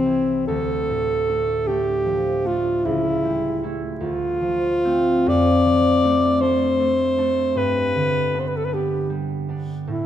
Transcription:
Already playing: C2 E3 C4
0.06 G3 E4
0.47 D2 A4
0.90 A2
1.28 A3 D4
1.67 A3 D4 G4
2.05 F3
2.44 A3 D4 F4
2.85 C#2 E4
3.25 G3
3.63 A3 E4
4.00 D2 F4
4.41 F3
4.84 A3 C4
5.26 F2 D5
5.66 F3
6.04 A3 D4
6.41 A3 D4 C5
6.80 A3
7.18 A3 D4
7.55 G2 B4
7.95 D3
8.34 B3 D4
8.39 C5
8.47 B4
8.57 A4
8.65 B4
8.73 B3 D4 G4
9.10 G3
9.48 B3 D4
9.87 A2 E4

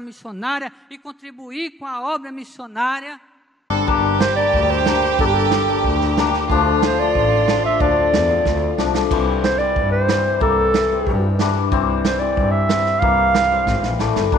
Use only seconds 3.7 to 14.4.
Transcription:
Already playing: G1 G3 A4
3.87 G1 G3 A#3 D4 G4, kick
4.20 C5, snare
4.36 G3 A#3 D4 D5
4.54 D2, kick
4.61 D5
4.70 C5
4.86 G3 A#3 D4, snare
5.19 G1 G3 A#3 D4 A4, kick
5.26 G4
5.34 A4
5.51 snare
5.68 G3 A#3 D4
5.84 D2, kick
6.01 snare
6.17 G3 A#3 D4, snare
6.33 snare
6.49 D2 F3 A3 D4 F4, kick
6.82 C5, snare
6.99 F3 A3 D4 D5
7.15 A1, kick
7.48 F3 A3 D4, snare
7.65 E5
7.80 D2 F3 A3 D4 D5, kick
8.13 E2, snare
8.30 F3 A3 C4
8.45 D2, kick, snare
8.78 C2 F3 A3 D4, snare
8.94 snare
9.11 C2 E3 G3 C4, kick, crash
9.43 C5, snare
9.58 E3 G3 C4 D5
9.76 G2, kick
9.91 C5
10.08 E3 G3 C4, snare
10.40 C2 E3 G3 A#3 A4, kick
10.74 snare
10.92 E3 G3 C4
11.07 G2, kick
11.39 E3 G3 D4, snare
11.72 C2 E3 G3 C4, kick
12.05 C5, snare
12.19 E3 G3 C4 D5
12.37 G2, kick
12.51 E5
12.69 E3 G3 C4, snare
12.86 snare
12.99 C2 E3 G3 A#3 F5, kick
13.34 snare
13.52 E3 G3 C4
13.67 G#1, kick, snare
13.83 A#1, snare
13.99 A1 E3 G3 A3, snare
14.16 G1, snare
14.32 G1 G3 A#3 D4 F4, kick

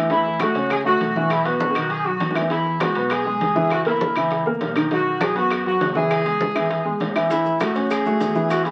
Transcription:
Already playing: A2
0.10 E3 E4, high bongo, high conga, high timbale
0.25 high bongo, high conga
0.40 A3 F#4 A4, high bongo, high conga, high timbale, claves
0.55 C#2 C#4 C#5, high conga, high timbale
0.70 G#4, high bongo, high conga, high timbale, claves
0.84 A3 F#4 A4, high bongo, high conga
1.00 B1, high bongo, low bongo, high conga, high timbale
1.16 E3 E4, high bongo, high conga
1.30 E4, high bongo, high conga, high timbale, claves
1.45 B3 F#4 B4, high bongo, high conga, high timbale
1.60 high bongo, high conga
1.71 high bongo
1.75 B1 D#3 D#4, high conga, high timbale, claves
1.90 G#4, high conga, high timbale
2.06 F#3 F#4, high conga
2.20 E2, low bongo, high conga, high timbale
2.31 E3, low bongo
2.35 E4, high conga, high timbale, claves
2.41 low bongo
2.50 E3 E4, high bongo, high conga, high timbale
2.65 high bongo, high conga
2.80 G#3 F#4 G#4, high bongo, high conga, high timbale, claves
2.95 B1 B3 B4, high conga, high timbale
3.10 G#4, high bongo, high conga, high timbale, claves
3.26 G#3 G#4, high bongo, high conga
3.40 F#1, high bongo, low bongo, high conga, high timbale
3.55 E3 E4, high bongo, high conga
3.70 F#4, high bongo, high conga, high timbale, claves
3.85 A#3 E4 A#4, high bongo, high conga, high timbale
4.01 high bongo, high conga
4.16 C#2 E3 E4, high conga, high timbale, claves
4.31 high bongo, high conga, high timbale
4.46 A#3 A#4, high bongo, high conga
4.61 B1, high bongo, low bongo, high conga, high timbale, low timbale
4.76 D#3 D#4, high bongo, high conga, high timbale, claves
4.91 D#3 D#4 F#4, high bongo, high conga, high timbale
5.07 high bongo, high conga
5.20 F#3 F#4 G#4, high bongo, high conga, high timbale, claves
5.35 F#2 B3 F#4 B4, high conga, high timbale
5.50 high bongo, high conga, high timbale, claves
5.65 F#3 F#4, high bongo, high conga
5.80 C#2, high bongo, low bongo, high conga, high timbale, low timbale
5.95 E3 E4 G#4, high bongo, high conga
6.10 high bongo, high conga, high timbale, claves
6.25 G#3 G#4, high bongo, high conga, high timbale
6.41 high bongo, high conga
6.55 G#1 E3 E4, high conga, high timbale, claves
6.70 high bongo, high conga, high timbale
6.85 G#3 G#4, high bongo, high conga
7.00 A1, high bongo, low bongo, high conga, high timbale, low timbale
7.15 E3 E4, high bongo, high conga, high timbale, claves
7.30 E3 E4, high bongo, high conga, high timbale, maracas
7.46 high bongo, high conga, maracas
7.60 A3 F#4 A4, high bongo, high conga, high timbale, claves, maracas
7.75 A2 C#4 C#5, high conga, high timbale, maracas
7.90 G#4, high bongo, high conga, high timbale, claves, maracas
8.06 A3 F#4, high bongo, high conga, maracas
8.20 E2, high bongo, low bongo, high conga, high timbale, maracas
8.35 E3 E4, high bongo, high conga, maracas
8.50 F#4, high bongo, high conga, high timbale, claves, maracas
8.64 G#3 E4 G#4, high bongo, high conga, high timbale, maracas

